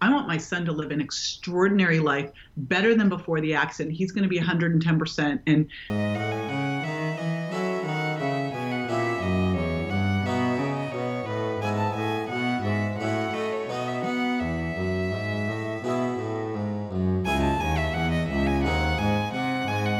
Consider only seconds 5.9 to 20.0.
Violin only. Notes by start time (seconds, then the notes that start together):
Already playing: D#5
6.15 F#5
6.31 G#5
6.49 F#5
6.83 E5
7.17 D#5
7.52 E5
7.86 F#5
8.19 E5
8.54 G#5
8.71 F#5
8.88 E5
9.22 D#5
9.56 C#5
9.90 F#5
10.26 E5
10.76 D#5
10.92 C#5
11.26 B4
11.61 G#5
11.78 A5
11.95 G#5
12.29 F#5
12.64 E5
12.99 F#5
13.34 D#5
13.52 C#5
13.70 D#5
13.87 E5
14.04 F#5
14.40 E5
17.25 G#5
17.43 A5
17.60 G#5
17.78 E5
17.94 F#5
18.12 D#5
18.29 E5
18.47 G#5
18.64 F#5
18.98 G#5
19.33 F#5
19.68 G#5
19.86 F#5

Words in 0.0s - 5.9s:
I want my son to live an extraordinary life, better than before the accident. He's going to be 110%. And